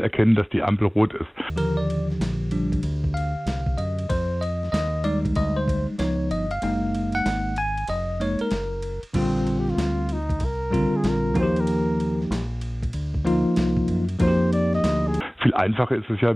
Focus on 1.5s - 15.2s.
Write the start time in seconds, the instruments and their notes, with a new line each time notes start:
Already playing: fingered electric bass D#2
1.56 tine electric piano D3 F3 G4 A#4, ride
1.77 tine electric piano D5
1.90 ride
2.10 snare
2.20 fingered electric bass A#1, snare, hi-hat pedal, ride
2.51 tine electric piano F3 G3 D4, ride
2.72 kick, ride
2.83 fingered electric bass D2, ride
3.04 kick
3.14 tine electric piano F5, ride
3.35 muted fingered electric bass stroke
3.46 fingered electric bass C2, snare, hi-hat pedal, ride
3.66 kick
3.78 fingered electric bass F#2, tine electric piano D#5, ride
3.98 ride
4.09 fingered electric bass F2, tine electric piano C5, kick, ride
4.41 tine electric piano D#5, ride
4.63 snare
4.72 fingered electric bass D#2, tine electric piano D#5, snare, hi-hat pedal, ride
5.04 tine electric piano G3 G#3 D#4 D5, ride
5.25 kick, ride
5.35 fingered electric bass D2, tine electric piano D#5, kick, ride
5.57 tine electric piano C5
5.68 kick, ride
5.88 muted fingered electric bass stroke
5.98 fingered electric bass C#2, tine electric piano F3 B3 D#4 C#5, snare, hi-hat pedal, ride
6.31 fingered electric bass G1, tine electric piano D#5, ride
6.51 tine electric piano F5, ride
6.62 fingered electric bass F#1, tine electric piano G#3 A#3 D#4, ride
6.95 ride
7.12 tine electric piano F#5, snare, ride
7.25 fingered electric bass G#1, snare, hi-hat pedal, ride
7.56 tine electric piano G#5, ride
7.77 ride
7.88 fingered electric bass F1, tine electric piano D#5, ride
8.20 tine electric piano G#3 A#3 D#4 C#5, ride
8.39 tine electric piano A#4, muted fingered electric bass stroke, ride
8.51 fingered electric bass F#1, snare, hi-hat pedal, ride
8.82 ride
9.03 muted fingered electric bass stroke, ride
9.13 fingered electric bass A#1, tine electric piano D3 G3 C4 F4, flugelhorn C4, kick, crash, ride
9.47 ride
9.59 flugelhorn G4
9.68 flugelhorn F4, snare
9.77 fingered electric bass D2, snare, hi-hat pedal, ride
10.09 flugelhorn D#4, ride
10.29 kick, ride
10.40 fingered electric bass C2, kick, ride
10.45 flugelhorn A#4
10.71 tine electric piano C#3 G3 C4 F4, kick, ride
10.77 tine electric piano D3
10.96 flugelhorn G#4
11.04 fingered electric bass A#1, snare, hi-hat pedal, ride
11.08 flugelhorn A#4
11.34 fingered electric bass D#2, tine electric piano F3 A#3 D#4 F#4, kick, ride
11.40 tine electric piano G4, flugelhorn C5
11.56 flugelhorn A#4, ride
11.67 ride
12.00 ride
12.21 snare
12.30 fingered electric bass A#1, snare, hi-hat pedal, ride
12.61 ride
12.83 kick, ride
12.93 fingered electric bass D2, ride
13.14 kick
13.25 tine electric piano F3 A#3 D#4 F4, ride
13.46 muted fingered electric bass stroke
13.56 fingered electric bass C2, snare, hi-hat pedal, ride
13.77 kick
13.88 fingered electric bass F#2, ride
14.09 ride
14.19 fingered electric bass F2, tine electric piano F3 A#3 D#4 F#4, flugelhorn C5, kick, ride
14.28 tine electric piano G4
14.53 flugelhorn D5, ride
14.73 flugelhorn D#5, snare
14.83 fingered electric bass D2, snare, hi-hat pedal, ride
15.07 flugelhorn G#4
15.14 ride